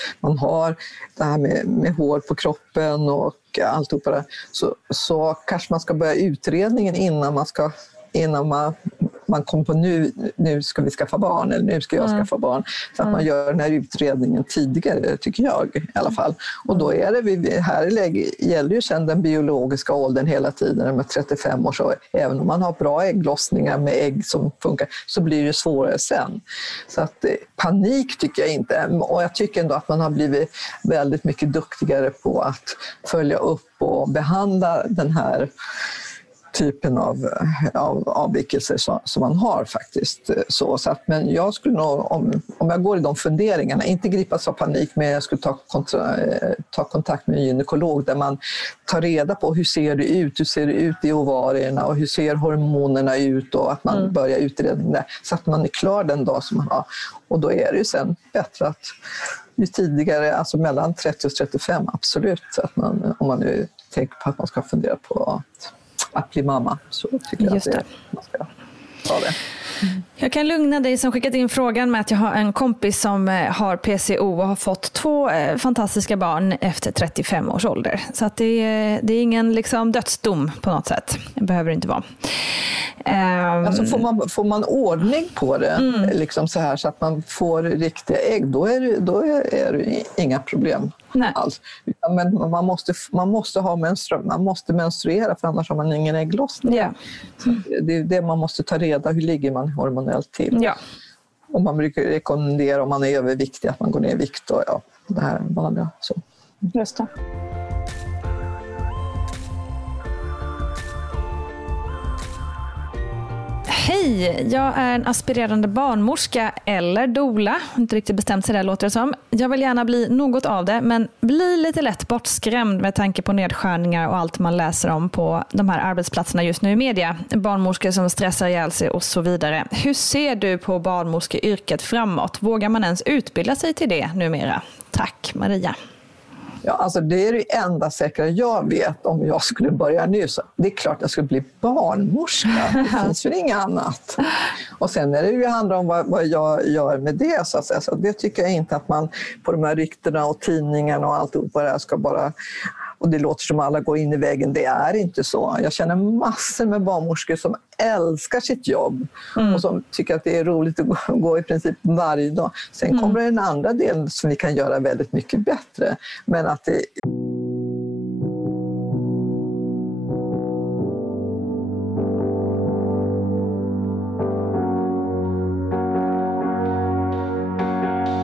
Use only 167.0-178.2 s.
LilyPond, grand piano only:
\new Staff \with { instrumentName = "Grand piano" } { \time 4/4 \key b \major \tempo 4 = 128 <b, fis b dis' fis'>2~ <b, fis b dis' fis'>8 <b, fis b dis' fis'>8 <b, fis b dis' fis'>4 | <b, fis b dis' fis'>2~ <b, fis b dis' fis'>8 <b, fis b dis' fis'>8 <b, fis b dis' fis'>4 | <g, a b d' g'>2~ <g, a b d' g'>8 <g, a b d' g'>8 <g, a b d' g'>4 | <g, a b d' g'>2~ <g, a b d' g'>8 r8. <g, a b d' g'>16 r8 |
<fis ais cis' fis'>2~ <fis ais cis' fis'>8 <fis ais cis' fis'>8 <fis ais cis' fis'>4 | <fis ais cis' fis'>2~ <fis ais cis' fis'>8 <fis ais cis' fis'>8 <fis ais cis' fis'>4 | }